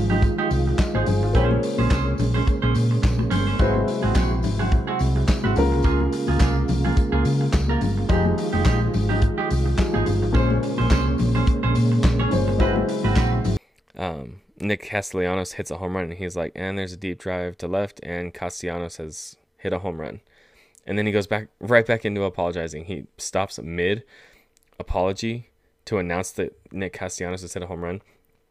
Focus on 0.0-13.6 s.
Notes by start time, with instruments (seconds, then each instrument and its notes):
Already playing: fingered electric bass G#1, tonewheel organ D#3 F3 G#3 F4, grand piano F3 D#4 G4 G#4
0.10 clean electric guitar G#3 D#4 G4, low conga
0.22 muted clean electric guitar stroke, kick, closed hi-hat, tambourine, muted conga
0.38 clean electric guitar G#3 D#4 G4, muted conga
0.50 fingered electric bass C2, muted clean electric guitar stroke, open hi-hat, tambourine
0.67 muted clean electric guitar stroke
0.78 grand piano D#5, muted clean electric guitar stroke, kick, snare, clap, closed hi-hat, tambourine
0.94 fingered electric bass G#1, clean electric guitar G#3 D#4 G#4, grand piano C5, muted conga, high conga
1.06 fingered electric bass G1, grand piano G#4, muted clean electric guitar stroke, open hi-hat, tambourine, low conga
1.23 fingered electric bass G#1, grand piano F4, muted clean electric guitar stroke
1.33 fingered electric bass A#1, tonewheel organ C#3 G#3 A#3 C#4, grand piano A#3 G#4 C5 C#5, clean electric guitar C#4 G#4 C5, kick, closed hi-hat, tambourine, muted conga
1.51 muted clean electric guitar stroke, muted conga, high conga
1.63 muted clean electric guitar stroke, open hi-hat, tambourine
1.78 fingered electric bass A#1, clean electric guitar C#4 G#4 C5, high conga
1.90 fingered electric bass C2, clean electric guitar C#4 G#4 C5, kick, snare, clap, closed hi-hat, tambourine
2.07 muted clean electric guitar stroke
2.18 fingered electric bass A#1, muted clean electric guitar stroke, open hi-hat, tambourine, low conga
2.34 clean electric guitar C#4 G#4 C5, low conga
2.47 muted clean electric guitar stroke, kick, closed hi-hat, tambourine
2.62 fingered electric bass A#1, clean electric guitar C#4 G#4 C5, muted conga
2.75 fingered electric bass A#2, muted clean electric guitar stroke, open hi-hat, tambourine
2.91 muted clean electric guitar stroke
3.03 fingered electric bass A#1, muted clean electric guitar stroke, kick, snare, clap, closed hi-hat, tambourine, muted conga
3.19 muted clean electric guitar stroke, muted conga, high conga
3.30 fingered electric bass G1, clean electric guitar C#4 G#4 C5, open hi-hat, tambourine, low conga
3.47 clean electric guitar C#4 G#4 C5
3.59 fingered electric bass G#1, tonewheel organ C3 F#3 G#3 E4, grand piano G#3 E4 F#4 B4 C5, clean electric guitar C4 F#4 G#4, kick, closed hi-hat, tambourine, muted conga
3.74 muted clean electric guitar stroke, muted conga, high conga
3.87 muted clean electric guitar stroke, open hi-hat, tambourine
4.02 fingered electric bass G#1, clean electric guitar C4 F#4 G#4, high conga
4.15 fingered electric bass A#1, clean electric guitar C4 F#4 G#4, kick, snare, clap, closed hi-hat, tambourine
4.32 muted clean electric guitar stroke
4.43 fingered electric bass G#1, muted clean electric guitar stroke, open hi-hat, tambourine, low conga
4.59 clean electric guitar C4 F#4 G#4, low conga
4.72 muted clean electric guitar stroke, kick, closed hi-hat, muted conga
4.87 clean electric guitar C4 F#4 G#4, muted conga
4.99 fingered electric bass C2, muted clean electric guitar stroke, open hi-hat, tambourine
5.16 muted clean electric guitar stroke
5.28 muted clean electric guitar stroke, kick, snare, clap, closed hi-hat, tambourine, muted conga
5.44 fingered electric bass G#1, clean electric guitar C4 F#4 B4, muted conga, high conga
5.56 fingered electric bass C#2, grand piano C#3 C#4 F4 A#4, tonewheel organ C#3 A#3 F4, muted clean electric guitar stroke, open hi-hat, tambourine, low conga
5.72 fingered electric bass C2, muted clean electric guitar stroke
5.82 fingered electric bass C#2, clean electric guitar A#3 F4 G#4, kick, closed hi-hat, tambourine
6.00 muted clean electric guitar stroke, muted conga, high conga
6.13 muted clean electric guitar stroke, open hi-hat
6.27 fingered electric bass C#2, clean electric guitar A#3 F4 G#4, high conga
6.39 fingered electric bass C2, clean electric guitar A#3 F4 G#4, kick, snare, clap, closed hi-hat, tambourine, muted conga
6.56 muted clean electric guitar stroke
6.68 fingered electric bass C2, muted clean electric guitar stroke, open hi-hat, tambourine, low conga
6.85 clean electric guitar A#3 F4 G#4, low conga
6.97 muted clean electric guitar stroke, kick, closed hi-hat, tambourine, muted conga
7.12 fingered electric bass C#2, clean electric guitar A#3 F4 G#4
7.25 fingered electric bass C#3, muted clean electric guitar stroke, open hi-hat, tambourine
7.41 muted clean electric guitar stroke
7.53 fingered electric bass C#2, muted clean electric guitar stroke, kick, snare, clap, closed hi-hat, tambourine, muted conga
7.68 clean electric guitar A#3 F4 A#4, high conga
7.81 fingered electric bass G1, muted clean electric guitar stroke, open hi-hat, tambourine, low conga
7.97 muted clean electric guitar stroke
8.08 fingered electric bass F1, tonewheel organ D#3 F3 F4, grand piano F3 D#4 G4 G#4, clean electric guitar G#3 D#4 G4, kick, closed hi-hat, tambourine, muted conga
8.25 muted clean electric guitar stroke, muted conga, high conga
8.38 muted clean electric guitar stroke, open hi-hat, tambourine
8.53 fingered electric bass F1, clean electric guitar G#3 D#4 G4, high conga
8.65 fingered electric bass A#1, clean electric guitar G#3 D#4 G4, kick, snare, clap, closed hi-hat, tambourine, muted conga
8.81 muted clean electric guitar stroke, muted conga
8.93 fingered electric bass G#1, muted clean electric guitar stroke, open hi-hat, tambourine, low conga
9.09 clean electric guitar G#3 D#4 G4, low conga
9.22 muted clean electric guitar stroke, kick, closed hi-hat, muted conga
9.38 clean electric guitar G#3 D#4 G4
9.50 fingered electric bass C2, muted clean electric guitar stroke, open hi-hat, tambourine
9.66 muted clean electric guitar stroke
9.78 grand piano F3 D#4 G4 G#4, muted clean electric guitar stroke, kick, snare, clap, closed hi-hat, tambourine, muted conga
9.93 fingered electric bass G#1, clean electric guitar G#3 D#4 G#4, high conga
10.06 fingered electric bass G1, muted clean electric guitar stroke, open hi-hat, tambourine, low conga
10.22 fingered electric bass G#1, muted clean electric guitar stroke
10.33 fingered electric bass A#1, grand piano A#2 G#3 C#4 C5, tonewheel organ C#3 G#3 A#3 C#4, clean electric guitar C#4 G#4 C5, kick, closed hi-hat, tambourine, muted conga
10.50 muted clean electric guitar stroke, muted conga, high conga
10.63 muted clean electric guitar stroke, open hi-hat, tambourine
10.77 fingered electric bass A#1, clean electric guitar C#4 G#4 C5, high conga
10.90 fingered electric bass C2, clean electric guitar C#4 G#4 C5, kick, snare, clap, closed hi-hat, tambourine
11.07 muted clean electric guitar stroke, muted conga
11.18 fingered electric bass A#1, muted clean electric guitar stroke, open hi-hat, tambourine, low conga
11.35 clean electric guitar C#4 G#4 C5, low conga
11.47 muted clean electric guitar stroke, kick, closed hi-hat
11.63 fingered electric bass A#1, clean electric guitar C#4 G#4 C5
11.75 fingered electric bass A#2, muted clean electric guitar stroke, open hi-hat, tambourine
11.92 muted clean electric guitar stroke
12.04 fingered electric bass A#1, muted clean electric guitar stroke, kick, snare, clap, closed hi-hat, tambourine, muted conga
12.19 clean electric guitar C#4 G#4 C#5, muted conga, high conga
12.31 fingered electric bass G1, grand piano A#2 G#3 C#4 C5, muted clean electric guitar stroke, open hi-hat, tambourine, low conga
12.48 muted clean electric guitar stroke
12.58 fingered electric bass G#1, tonewheel organ F#3 E4, grand piano G#3 E4 F#4 B4 C5, clean electric guitar C4 F#4 B4, kick, closed hi-hat, tambourine, muted conga
12.76 muted clean electric guitar stroke, muted conga, high conga
12.88 muted clean electric guitar stroke, open hi-hat, tambourine
13.03 fingered electric bass G#1, clean electric guitar C4 F#4 B4, high conga
13.16 fingered electric bass A#1, clean electric guitar C4 F#4 B4, kick, snare, clap, closed hi-hat, tambourine, muted conga
13.32 muted clean electric guitar stroke
13.44 fingered electric bass G#1, muted clean electric guitar stroke, open hi-hat, tambourine, low conga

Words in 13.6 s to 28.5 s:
um, Nick Castellanos hits a home run. And he's like, and there's a deep drive to left, and Castellanos has hit a home run. And then he goes back right back into apologizing. He stops mid apology to announce that Nick Castellanos has hit a home run.